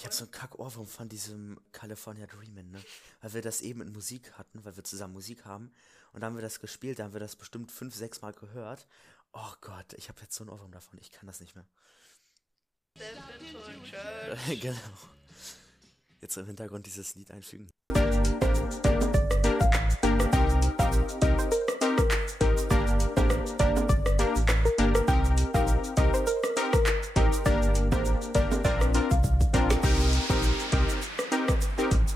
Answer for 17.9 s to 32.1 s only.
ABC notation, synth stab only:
X:1
M:4/4
L:1/16
Q:"Swing 16ths" 1/4=101
K:Cdor
V:1 name="Synth stab"
[B,DGB]3 [B,DGB]3 [B,DGB]2 z2 [B,DGB] z3 [B,DGB]2 | [CEGB]3 [CEGB]3 [CEGB]2 z2 [CEGB] z3 [CEGB]2 | [B,DGB]3 [B,DGB]3 [B,DGB]2 z2 [B,DGB] z3 [B,DGB]2 | [CEGB]3 [CEGB]3 [CEGB]2 z2 [CEGB] z3 [CEGB]2 |
[B,DGB]3 [B,DGB]3 [B,DGB]2 [CDFB]2 [CDFB] z3 [CDFB]2 | [CEGB]3 [CEGB]3 [CEGB]2 z2 [CEGB] z2 [CEGB] z2 |]